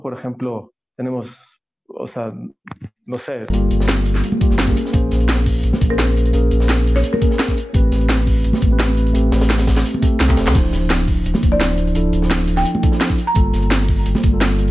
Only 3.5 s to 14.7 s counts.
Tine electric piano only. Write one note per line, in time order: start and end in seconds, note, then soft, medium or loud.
3.50 3.52 G3 medium
3.50 4.38 G3 medium
3.50 3.53 A#3 medium
3.50 4.39 A#3 medium
3.50 3.54 F4 medium
3.50 4.39 F4 medium
3.50 4.78 A4 loud
3.54 4.40 G4 medium
4.40 4.65 G3 medium
4.40 4.65 A#3 medium
4.40 4.66 F4 medium
4.40 4.66 G4 medium
4.67 4.91 A#3 medium
4.67 4.92 C#4 medium
4.67 4.92 G#4 medium
4.67 4.92 A#4 loud
4.92 5.88 A#3 medium
4.92 5.88 C#4 medium
4.92 5.88 G#4 medium
4.92 5.89 C5 loud
5.89 6.31 A#3 medium
5.89 6.32 C#4 medium
5.89 6.32 G#4 medium
5.89 6.33 C5 medium
6.33 7.19 A#3 medium
6.33 7.19 C#4 medium
6.33 7.20 G#4 medium
6.33 7.20 A#4 medium
7.21 7.56 A#3 medium
7.21 7.56 C#4 medium
7.21 7.56 G#4 medium
7.21 7.56 A#4 medium
7.73 8.68 A3 medium
7.73 8.69 C4 medium
7.73 8.69 G4 medium
7.73 8.70 B4 loud
8.70 9.12 A3 medium
8.70 9.13 C4 medium
8.70 9.13 G4 medium
8.70 9.13 B4 medium
9.13 10.00 A3 medium
9.13 10.00 C4 medium
9.13 10.01 G4 medium
9.13 10.01 A4 medium
10.02 10.27 A3 medium
10.02 10.27 C4 medium
10.02 10.27 G4 medium
10.02 10.27 A4 medium
10.28 10.53 A3 medium
10.28 10.53 C4 medium
10.28 10.53 G4 medium
10.28 10.53 A4 loud
10.54 11.49 F3 medium
10.54 11.50 D4 medium
10.54 11.50 E4 medium
10.54 11.50 C5 loud
11.50 11.93 F3 medium
11.50 11.93 D4 medium
11.50 11.94 E4 medium
11.50 11.94 C5 medium
11.94 12.80 F3 medium
11.94 12.81 D4 medium
11.94 12.81 E4 medium
11.94 12.82 A4 medium
12.83 13.17 F3 medium
12.83 13.17 D4 medium
12.83 13.17 E4 medium
12.83 13.18 A4 medium
13.34 14.30 G3 medium
13.34 14.30 A#3 medium
13.34 14.30 F4 medium
13.34 14.31 A4 loud
14.31 14.71 G3 medium
14.31 14.71 A#3 medium
14.31 14.71 F4 medium
14.31 14.71 A4 medium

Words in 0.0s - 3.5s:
Por ejemplo, tenemos, o sea, no sé,